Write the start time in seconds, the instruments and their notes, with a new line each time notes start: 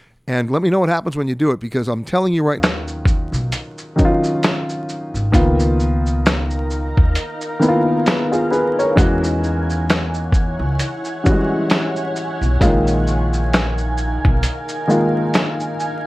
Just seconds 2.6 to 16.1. Already playing: upright bass D#2, upright piano D#3 F#3 C#4 F4
2.63 snare, closed hi-hat, shaker
2.88 shaker
3.05 kick, shaker
3.32 upright bass B1, shaker
3.52 closed hi-hat, shaker
3.78 shaker
3.96 upright piano D#3 F#3 C#4 D#4, kick, shaker
4.05 upright piano F4
4.24 shaker
4.43 snare, closed hi-hat, shaker
4.69 shaker
4.89 shaker
5.14 upright bass G#1, shaker
5.32 upright bass C#2, upright piano D#3 A#3 B3 F4, ambient pad D#4 A#4 F5 A#5, kick, closed hi-hat, shaker
5.60 shaker
5.80 shaker
6.06 shaker
6.26 snare, closed hi-hat, shaker
6.50 shaker
6.70 shaker
6.97 upright bass D#2, kick
7.15 ambient pad G#5, closed hi-hat, shaker
7.41 shaker
7.59 upright piano D#3 A#3 B3 E4, shaker
7.68 upright piano F4
8.06 upright piano G#4 B4, snare, closed hi-hat, shaker
8.32 upright piano F4 G#4, shaker
8.51 upright piano G#4 B4, shaker
8.79 upright piano A#4 C#5, shaker
8.96 upright bass E2, upright piano E3 G#3 C#4 F#4, ambient pad E4 C#5 F#5, kick, closed hi-hat, shaker
9.24 shaker
9.44 shaker
9.70 shaker
9.90 snare, closed hi-hat, shaker
10.14 shaker
10.32 kick, shaker
10.59 upright bass C#2
10.79 closed hi-hat, shaker
11.05 shaker
11.24 upright piano E3 G3 C#4 F#4, kick, shaker
11.31 upright piano G#3
11.70 snare, closed hi-hat, shaker
11.96 shaker
12.16 shaker
12.41 upright bass B1, shaker
12.60 upright bass A#1, upright piano C#3 G#3 A#3 F4, ambient pad D#4 A#4 F5, kick, closed hi-hat, shaker
12.66 upright piano D#3
12.87 shaker
13.07 shaker
13.33 shaker
13.53 snare, closed hi-hat, shaker
13.78 shaker
13.98 shaker
14.25 upright bass B1, kick
14.43 closed hi-hat, shaker
14.69 shaker
14.87 upright piano D#3 G#3 A#3 F4, shaker
15.34 snare, closed hi-hat, shaker
15.60 shaker
15.80 shaker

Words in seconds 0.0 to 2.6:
And let me know what happens when you do it because I'm telling you right